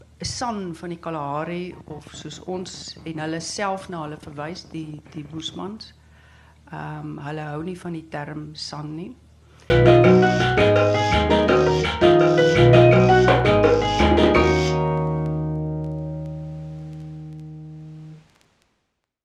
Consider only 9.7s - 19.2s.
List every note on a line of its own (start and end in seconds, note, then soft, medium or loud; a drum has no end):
9.70 10.52 B1 loud
9.70 9.85 D#3 medium
9.70 9.85 G#3 soft
9.70 9.84 D#4 medium
9.70 9.83 F4 medium
9.70 9.85 B4 medium
9.84 10.03 D#3 medium
9.84 10.04 G#3 medium
9.84 10.03 D#4 medium
9.84 10.03 F4 medium
9.84 10.21 D#5 medium
9.84 cowbell medium
9.84 short guiro medium
10.03 10.38 B2 medium
10.03 10.38 F#3 medium
10.03 10.38 B3 medium
10.03 10.39 D#4 medium
10.03 10.39 F#4 medium
10.03 cowbell loud
10.03 long guiro medium
10.03 claves medium
10.22 10.57 F#4 medium
10.39 muted nylon-string guitar stroke medium
10.39 cowbell medium
10.39 short guiro medium
10.57 11.07 G#1 loud
10.57 11.10 G#3 medium
10.57 11.10 B3 medium
10.57 11.12 D#4 medium
10.57 11.11 G#4 medium
10.57 10.93 D#5 medium
10.57 cowbell medium
10.57 short guiro medium
10.57 claves medium
10.76 cowbell loud
10.76 long guiro medium
10.94 11.29 G#4 medium
11.11 11.95 D#2 loud
11.11 11.29 G#3 soft
11.11 11.29 B3 medium
11.11 11.29 D#4 medium
11.11 11.28 G#4 medium
11.11 cowbell medium
11.11 short guiro medium
11.11 claves medium
11.29 11.46 G#3 medium
11.29 11.47 B3 medium
11.29 11.47 D#4 medium
11.29 11.47 G#4 medium
11.29 11.47 A#4 medium
11.29 short guiro medium
11.47 11.82 D#3 medium
11.47 11.83 A#3 medium
11.47 11.83 C#4 medium
11.47 11.65 D#4 medium
11.47 11.83 F#4 medium
11.47 cowbell loud
11.47 long guiro medium
11.66 12.01 A#4 medium
11.83 muted nylon-string guitar stroke medium
11.83 cowbell medium
11.83 short guiro medium
11.83 claves medium
12.01 12.51 F2 loud
12.01 12.53 D#3 medium
12.01 12.54 G#3 medium
12.01 12.36 D#4 medium
12.01 12.56 D#4 medium
12.01 12.55 F4 medium
12.01 cowbell medium
12.01 short guiro medium
12.19 cowbell medium
12.19 long guiro medium
12.37 12.72 B4 medium
12.55 13.39 B1 loud
12.55 12.72 D#3 soft
12.55 12.73 G#3 medium
12.55 12.73 D#4 soft
12.55 12.72 F4 medium
12.55 cowbell medium
12.55 short guiro medium
12.55 claves medium
12.73 12.92 D#3 medium
12.73 12.91 G#3 medium
12.73 12.91 D#4 medium
12.73 12.90 F4 medium
12.73 13.08 D#5 medium
12.73 cowbell medium
12.73 short guiro medium
12.91 13.26 B2 medium
12.91 13.25 F#3 medium
12.91 13.26 B3 medium
12.91 13.26 D#4 medium
12.91 13.26 F#4 medium
12.91 cowbell loud
12.91 long guiro medium
12.91 claves medium
13.09 13.44 F#4 medium
13.27 muted nylon-string guitar stroke medium
13.27 cowbell medium
13.27 high bongo loud
13.27 short guiro medium
13.44 13.95 G#1 medium
13.44 13.98 G#3 medium
13.44 13.99 B3 medium
13.44 13.99 D#4 medium
13.44 13.98 G#4 medium
13.44 13.80 D#5 medium
13.44 cowbell medium
13.44 short guiro medium
13.44 claves medium
13.63 cowbell loud
13.63 high bongo loud
13.63 long guiro medium
13.82 14.16 G#4 medium
13.98 14.30 D#2 medium
13.98 14.16 G#3 medium
13.98 14.17 B3 medium
13.98 14.17 D#4 medium
13.98 14.16 G#4 medium
13.98 cowbell medium
13.98 low bongo loud
13.98 short guiro medium
13.98 claves medium
14.11 low bongo medium
14.17 14.34 G#3 medium
14.17 14.35 B3 medium
14.17 14.35 D#4 medium
14.17 14.34 G#4 medium
14.17 14.33 A#4 medium
14.17 short guiro medium
14.23 low bongo loud
14.34 18.07 D#2 medium
14.34 18.11 D#3 medium
14.34 18.13 A#3 medium
14.34 18.14 C#4 medium
14.34 18.07 D#4 medium
14.34 18.07 A#4 medium
14.34 18.08 C#5 loud
14.34 low bongo medium
14.34 long guiro loud
14.34 claves loud
14.38 18.15 F#4 medium